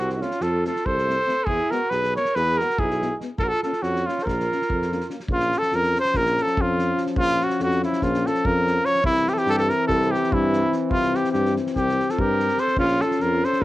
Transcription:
Already playing: C2 C4 F#4
0.10 F#4, snare
0.16 C#4 E4
0.21 A3 C4 F4, snare
0.31 snare
0.41 F2 F4 A4, snare
0.64 A3 C4 F4 A4, snare
0.76 snare
0.86 C2 A4 C5, kick
0.98 snare
1.06 A3 C4
1.10 snare
1.26 A3 C4, snare
1.45 E2 E4 G#4, kick
1.71 G#3 B3 F#4 A#4, snare
1.90 B1 G#4 B4, snare
2.03 snare
2.13 G#3 B3 A#4 C#5, snare
2.25 snare
2.35 E2 G#4 B4, snare
2.57 G#3 B3 F#4 A#4, snare
2.70 snare
2.78 B1 E4 G#4, kick
2.91 snare
3.01 G#3 B3, snare
3.17 G#3, snare
3.22 B3
3.38 A#1 F4 A4, kick
3.44 F#4 A#4
3.48 A4
3.53 F4
3.63 A#3 C#4 F4 A4, snare
3.73 snare
3.82 F2 C#4 F#4, snare
3.96 snare
4.06 A#3 C#4 F4, snare
4.18 C5, snare
4.23 A#1 A4 A#4
4.27 F4, kick, snare
4.40 snare
4.50 A#3 C#4, snare
4.62 snare
4.70 F2, kick
4.82 snare
4.91 A#3 C#4, snare
5.00 snare
5.08 C#4, snare
5.12 A#3
5.20 snare
5.27 A#1 F3 C#4, kick
5.33 F4
5.40 snare
5.52 snare
5.58 A4
5.62 snare
5.72 F2 A#4, snare
5.83 snare
5.95 snare
6.00 C5
6.05 snare
6.14 A#1 A#4, kick, snare
6.26 snare
6.37 snare
6.42 A4
6.47 snare
6.57 F2 F4, kick
6.79 snare
6.97 snare
7.06 snare
7.16 A#1 F4, kick
7.28 snare
7.40 F#4, snare
7.49 snare
7.59 F2 F#4, snare
7.71 snare
7.83 E4, snare
7.92 snare
8.01 A#1 F4, kick, snare
8.14 snare
8.26 A4, snare
8.34 snare
8.45 F2 A#4, kick
8.67 snare
8.85 C#5, snare
8.95 snare
9.03 C2 E3 C4 E4, kick
9.15 snare
9.27 G4, snare
9.34 A4, snare
9.38 G4
9.46 G2 A4, snare
9.53 G4
9.58 A4, snare
9.69 A#4, snare
9.88 C2 A4, kick, snare
10.02 snare
10.11 G4, snare
10.24 snare
10.32 G2 E4, kick
10.53 snare
10.72 snare
10.90 C2 F4, kick
11.02 snare
11.14 G4, snare
11.24 snare
11.32 G2 G4, snare
11.46 snare
11.56 snare
11.67 snare
11.76 C2 G4, kick, snare
11.89 snare
12.00 snare
12.09 F4 A4, snare
12.18 G2 G4 A#4, kick
12.40 snare
12.48 snare
12.58 C5, snare
12.62 A4
12.68 snare
12.76 A#1 F3 C#4 F4, kick
12.88 snare
13.01 F4 A4, snare
13.11 snare
13.20 F2 F4 A#4, snare
13.44 A4 C5, snare
13.53 snare
13.61 A#1

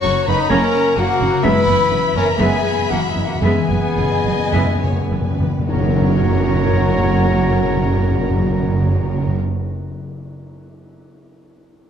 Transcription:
Already playing: F#2 C#3 C#4 F#4 C#5 A#5 C#6
0.04 F#1 F#2 C#4 F#4 A#4
0.18 C#5
0.27 F#1 F#2 C#4 D#4 B4 F#5 B5
0.41 A#5
0.49 F#1 F#2 A#3 C#4 A#4 C#5 F#5 A#5
0.64 C#5
0.86 F#4
0.96 F#1 F#2 A#3 C#4 F#4 F#5
1.10 C#3
1.20 F#1 F#2 C#4
1.34 C#3
1.43 F#1 F#2 G#3 B3 E4 B4 E5 B5
1.53 F#2
1.58 E3
1.66 F#1 F#2 B3
1.70 B3
1.76 F#2
1.81 F#2 E4
1.90 F#1 F#2 B3 E4
1.98 F#2
2.06 F#2 E4
2.13 F#1 F#2 B3 C#4 A#4 A#5
2.18 F#2 G#5
2.30 F#2 B5
2.38 F#1 F#2 G#3 B3 E5 G#5 B5
2.42 F#2 G#4
2.53 F#2 B4
2.62 F#2 E4
2.71 F#2
2.78 F#2 B3
2.87 F#1 F#2 B3 E4 F#4 F#5
2.91 F#2 E3 A#3 F#5
3.02 F#2 B3
3.08 F#2 G#3 E4 E5
3.16 F#1 F#2 E3 B3
3.25 F#2 A#3 F#4 F#5
3.30 B3
3.35 F#2
3.41 F#1 F#2 G#3 B3 G#4 E5 G#5 B5
3.53 F#2 E3
3.62 F#2
3.69 F#1 F#2 B3
3.78 F#2
3.85 F#2 E4
3.96 F#1 F#2 B3 E4 B4 D#5
4.03 F#2
4.12 F#2 E4
4.21 F#1 F#2
4.26 F#2 B3
4.30 F#2
4.39 F#2 B5
4.48 F#2
4.52 F#1 F#2 G#3 B3 E5 B5
4.57 F#2
4.65 F#2
4.75 F#2
4.81 F#2 E4 C#5
4.92 F#2 B3
5.02 F#2
5.10 F#1 F#2 E3 B3 E4 B4
5.22 F#2 B3
5.30 F#2
5.39 F#1 F#2 E3 B3
5.50 F#2
5.55 B3
5.59 F#2
5.68 F#1 F#2 C#4 F#4 A#4 C#5 F#5 A#5, tam-tam
5.76 F#2 F#3
5.82 F#2 C#4
5.88 F#2 F#4
5.95 F#2 A#4
6.01 F#2 F#5
6.08 F#2
6.15 F#2
6.21 F#2
6.28 F#2
6.35 F#2
6.41 F#2
6.48 F#2
6.54 F#2
6.60 F#2
6.67 F#2
6.73 F#2
6.80 F#2
6.86 F#2
6.92 F#2
6.99 F#2
7.05 F#2
7.11 F#2
7.18 F#2
7.24 F#2
7.31 F#2
7.38 F#2
7.44 F#2
7.50 F#2
7.57 F#2
7.63 F#2
7.70 F#2
7.76 F#2
7.83 F#2
7.90 F#2
7.97 F#2
8.04 F#2
8.11 F#2
8.18 F#2
8.24 F#2
8.31 F#2
8.37 F#2
8.43 F#2
8.50 F#2
8.56 F#2
8.62 F#2
8.69 F#2
8.75 F#2
8.81 F#2
8.88 F#2
8.95 F#2
9.02 F#2
9.08 F#2
9.15 F#2
9.21 F#2
9.28 F#2

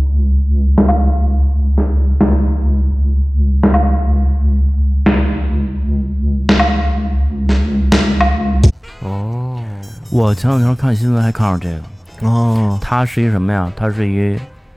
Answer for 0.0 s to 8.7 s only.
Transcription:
Already playing: C#2
0.78 snare
0.88 low woodblock
1.78 snare
2.21 snare
2.92 C#2
3.63 snare
3.74 low woodblock
5.06 snare
6.49 snare
6.60 low woodblock
7.49 snare
7.92 snare
8.21 low woodblock
8.64 C#2, kick, closed hi-hat

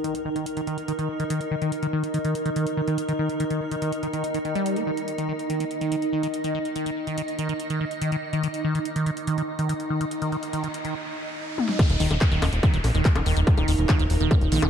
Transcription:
Already playing: D#4 A#4 D#5 D#6
0.04 D#3, closed hi-hat
0.15 closed hi-hat
0.25 D#3
0.36 D#3, closed hi-hat
0.46 closed hi-hat
0.57 D#3, closed hi-hat
0.67 D#3, closed hi-hat
0.78 closed hi-hat
0.88 D#3, closed hi-hat
0.99 D#3, closed hi-hat
1.20 D#3, closed hi-hat
1.30 D#3, closed hi-hat
1.41 closed hi-hat
1.51 D#3
1.62 D#3, closed hi-hat
1.72 closed hi-hat
1.83 D#3, closed hi-hat
1.93 D#3
2.04 closed hi-hat
2.14 D#3, closed hi-hat
2.25 D#3, closed hi-hat
2.35 closed hi-hat
2.46 D#3, closed hi-hat
2.56 D#3, closed hi-hat
2.67 closed hi-hat
2.77 D#3
2.88 D#3, closed hi-hat
2.98 closed hi-hat
3.09 D#3, closed hi-hat
3.19 D#3
3.30 closed hi-hat
3.40 D#3, closed hi-hat
3.50 D#3, closed hi-hat
3.71 D#3, closed hi-hat
3.82 D#3, closed hi-hat
3.92 closed hi-hat
4.03 D#3, closed hi-hat
4.13 D#3, closed hi-hat
4.24 closed hi-hat
4.34 D#3, closed hi-hat
4.45 D#3, closed hi-hat
4.55 G3, closed hi-hat
4.66 closed hi-hat
4.76 A#3, closed hi-hat
4.87 D#3
4.97 closed hi-hat
5.08 D#5, closed hi-hat
5.18 D#3, closed hi-hat
5.29 D#3
5.39 closed hi-hat
5.50 D#3, closed hi-hat
5.60 D#3, closed hi-hat
5.71 closed hi-hat
5.81 D#3, closed hi-hat
5.92 D#3, closed hi-hat
6.02 closed hi-hat
6.13 D#3
6.23 D#3, closed hi-hat
6.34 closed hi-hat
6.44 D#3, closed hi-hat
6.55 D#3
6.65 closed hi-hat
6.76 D#3, closed hi-hat
6.86 D#3 D6, closed hi-hat
7.07 D#3, closed hi-hat
7.18 D#3, closed hi-hat
7.28 closed hi-hat
7.39 D#3, closed hi-hat
7.49 D#3, closed hi-hat
7.60 closed hi-hat
7.70 D#3, closed hi-hat
7.81 D#3
7.91 closed hi-hat
8.02 D#3, closed hi-hat
8.12 D#3, closed hi-hat
8.33 D#3, closed hi-hat
8.43 D#3, closed hi-hat, riser
8.54 closed hi-hat
8.64 D#3
8.75 D#3, closed hi-hat
8.85 closed hi-hat
8.96 D#3, closed hi-hat
9.06 D#3, closed hi-hat
9.17 closed hi-hat
9.27 D#3, closed hi-hat
9.38 D#3, closed hi-hat
9.59 D#3, closed hi-hat
9.69 D#3, closed hi-hat
9.80 closed hi-hat
9.90 D#3
10.01 D#3, closed hi-hat
10.11 closed hi-hat
10.22 D#3, closed hi-hat
10.32 D#3, closed hi-hat
10.43 closed hi-hat
10.53 D#3, closed hi-hat
10.64 D#3, closed hi-hat
10.74 closed hi-hat
10.85 D#3, closed hi-hat
11.58 high tom
11.69 snare
11.79 D#3 D#4 A#4, kick, closed hi-hat, crash, downlifter
11.90 D#1, closed hi-hat
12.00 D#1 D#3, open hi-hat
12.11 D#1 D#3, closed hi-hat, high bongo
12.21 kick, clap, closed hi-hat
12.32 D#1 D#3, closed hi-hat
12.42 D#1 D#3 D#6, open hi-hat, high bongo
12.53 D#1, closed hi-hat
12.63 D#3, kick, closed hi-hat
12.74 D#1 D#3, closed hi-hat
12.84 A#1, open hi-hat, high bongo
12.95 D#1 D#3, closed hi-hat
13.05 D#3, kick, clap, closed hi-hat
13.16 D#1, closed hi-hat, high bongo
13.26 D#1 D#3, open hi-hat
13.37 D#1 D#3, closed hi-hat
13.47 kick, closed hi-hat
13.57 D#1 D#3, closed hi-hat, high bongo
13.68 D#1 D#3, open hi-hat
13.78 D#1, closed hi-hat
13.89 D#3, kick, clap, closed hi-hat, high bongo
13.99 D#1 D#3, closed hi-hat
14.10 D#1, open hi-hat
14.20 D#1 D#3, closed hi-hat
14.31 D#3, kick, closed hi-hat, high bongo
14.41 D#1, closed hi-hat
14.52 A#1 D#3, open hi-hat
14.62 D#1 D#3, closed hi-hat, high bongo

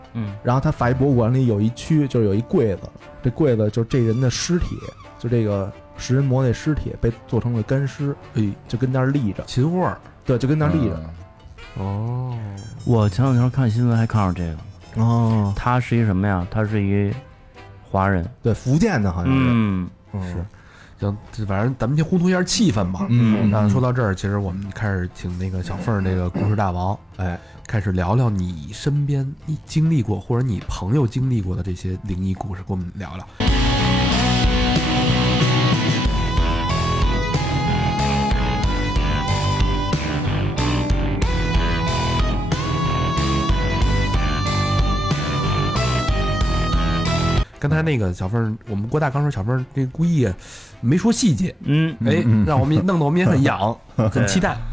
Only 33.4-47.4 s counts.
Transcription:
33.46 B1 B2 F#3 B3 C#4 C#5, kick, open hi-hat
33.79 B1 B2 F#3 B3
34.11 B1 B2 F#3 B3 B4, open hi-hat
34.43 B1 B2 F#3 B3, kick
34.75 B1 B2 F#3 B3, snare, open hi-hat
35.07 B1 B2 F#3 B3
35.39 B2 F#3 B3 C#5, snare
35.72 A2 B2 F#3 B3 B4, snare
35.88 snare
36.05 E1 E2, kick, open hi-hat
36.37 E2 G#4, kick
36.69 E1 E4 C#5, open hi-hat
37.02 G#4 B4, kick
37.34 E1 B3 G#4, snare, open hi-hat
37.66 E1 G#3
37.98 C#2 E4, open hi-hat
38.31 B1 G#3 G#4, kick
38.63 G1 G2 B4, kick, open hi-hat
38.96 D2 G4, kick
39.28 G1 D4, open hi-hat
39.60 G4, kick
39.92 D2 B3, snare, open hi-hat
40.25 G1 G3
40.57 B1 D4, open hi-hat
40.90 F#1 G3, kick
41.22 E1 E2 B4, kick, open hi-hat
41.54 E2 G#4, kick
41.87 E1 E4, open hi-hat
42.19 G#4 D#5, kick
42.52 E1 B3 C#5, snare, open hi-hat
42.84 E1 E3
43.16 C#2 E4, open hi-hat
43.49 F#1 E3 B4, kick
43.81 G1 G2 B4, kick, open hi-hat
44.14 D2 G4 D5, kick
44.46 G1 D4, open hi-hat
44.79 G4, kick
45.11 D2 B3, snare, open hi-hat
45.43 G1 G3
45.75 B1 E5, open hi-hat
46.08 G1 G3 D#5, kick
46.40 E1 E2, kick, open hi-hat
46.72 E2 G#4, kick
47.05 E1 E4 E5, open hi-hat
47.37 G#4 D#5, kick

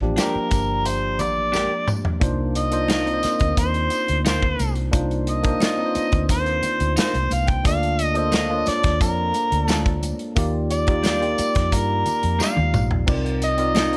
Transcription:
Already playing: G4
0.00 A1 F3 A#3 D4 G4, kick
0.16 F3 A#3 D4 G4 A#4, snare, closed hi-hat, tambourine, high conga
0.21 A#4
0.35 muted fingered electric bass stroke
0.51 G1, kick, closed hi-hat, tambourine, muted conga
0.86 C5, closed hi-hat, tambourine
1.19 A1 D5, closed hi-hat, tambourine, muted conga, low conga
1.52 D4 G4 A#4, snare, tambourine, high conga
1.88 mid tom, tambourine, high conga
2.05 floor tom
2.20 C2 A#3 D4 D#4 F4 C5, kick, closed hi-hat, muted conga
2.55 D#5, closed hi-hat, tambourine
2.71 A#3 D4 D#4 F4 C5, closed hi-hat
2.88 D#4 F4 A#4, snare, closed hi-hat, tambourine, high conga
3.04 A#3 C4 D#4 F4 A#4, closed hi-hat
3.14 C5
3.23 muted fingered electric bass stroke, snare, closed hi-hat, tambourine, muted conga
3.40 D2, kick, closed hi-hat
3.57 D#2 C5, kick, closed hi-hat, tambourine
3.74 closed hi-hat
3.90 closed hi-hat, tambourine
4.08 D2, closed hi-hat
4.25 D#4 F4 A#4 C5, snare, closed hi-hat, tambourine, high conga
4.42 kick, high conga
4.59 C2, closed hi-hat, tambourine, high conga
4.75 closed hi-hat
4.91 C2 A#3 D4 D#4 F4 C5, kick, closed hi-hat, muted conga
5.11 closed hi-hat
5.27 D#5, closed hi-hat
5.43 A#3 D4 D#4 F4 C5, kick, closed hi-hat
5.60 D#4 F4 A#4, snare, closed hi-hat, tambourine, high conga
5.77 A#3 C4 D#4 F4 B4
5.86 C5
5.95 muted fingered electric bass stroke, closed hi-hat, tambourine, muted conga
6.12 D2, kick, closed hi-hat
6.29 D#2 C5, kick, closed hi-hat, tambourine
6.46 closed hi-hat
6.62 closed hi-hat, tambourine, muted conga, low conga
6.80 D2, closed hi-hat
6.96 D#4 F4 A#4 C5, snare, closed hi-hat, tambourine, high conga
7.14 C2, closed hi-hat, high conga
7.30 C2 F5, closed hi-hat, tambourine, high conga
7.47 G5, kick, closed hi-hat
7.64 D2 A#3 D4 F4 A4 D5 F5, kick, closed hi-hat, tambourine, muted conga
7.83 closed hi-hat
7.99 closed hi-hat, tambourine
8.04 D#5
8.14 A#3 D4 F4 A4 C5, closed hi-hat
8.18 D#5
8.32 A3 D4 F4, snare, closed hi-hat, tambourine, high conga
8.49 A#3 D4 F4 C#5 A5
8.59 D5
8.66 D5, muted fingered electric bass stroke, snare, closed hi-hat, tambourine, muted conga
8.83 D#2, kick, snare, closed hi-hat
9.01 F2 A#4, kick, closed hi-hat, tambourine
9.34 closed hi-hat, tambourine, muted conga
9.52 D2, closed hi-hat
9.67 A3 D4 F4 A4, snare, closed hi-hat, tambourine, high conga
9.86 kick, closed hi-hat, high conga
10.03 closed hi-hat, tambourine, high conga
10.19 closed hi-hat
10.36 D#2 A#3 D#4 F4 G4 D5, kick, closed hi-hat, tambourine, muted conga
10.71 D5, closed hi-hat, tambourine
10.87 A#3 D#4 F4 G4 D5, kick, closed hi-hat
11.03 G3 D4 F4, snare, closed hi-hat, tambourine, high conga
11.20 A#3 D#4 F4 G4 D5, closed hi-hat
11.38 muted fingered electric bass stroke, closed hi-hat, tambourine, muted conga
11.55 F2, kick, snare, closed hi-hat
11.72 G2 A#4, kick, closed hi-hat, tambourine
12.06 closed hi-hat, tambourine, muted conga, low conga
12.23 F2, closed hi-hat
12.39 G3 D4 F4 F5, snare, tambourine, high conga
12.57 D#2, high tom, high conga
12.74 A#1, mid tom, tambourine, high conga
12.91 floor tom
13.06 C2 C4 D#4 F4 A#4 D5, kick, crash, tambourine, muted conga
13.26 closed hi-hat
13.42 D#5, closed hi-hat, tambourine
13.58 C4 D#4 F4 A#4 D5, closed hi-hat
13.75 A#3 D#4 F4, snare, closed hi-hat, tambourine, high conga
13.92 C4 D#4, closed hi-hat

